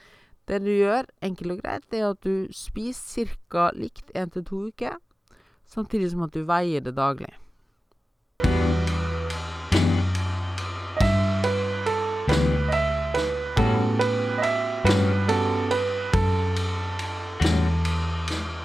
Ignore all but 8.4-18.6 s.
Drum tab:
RD |xxxxxxxxxxxx|xxxxxxxxxxxx|
SD |---o--o--o-o|---o-----o-o|
BD |o-----o-----|o-----o-----|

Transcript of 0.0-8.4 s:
Det du gjør, enkelt og greit, er at du spiser ca. likt én til to uker, samtidig som at du veier det daglig.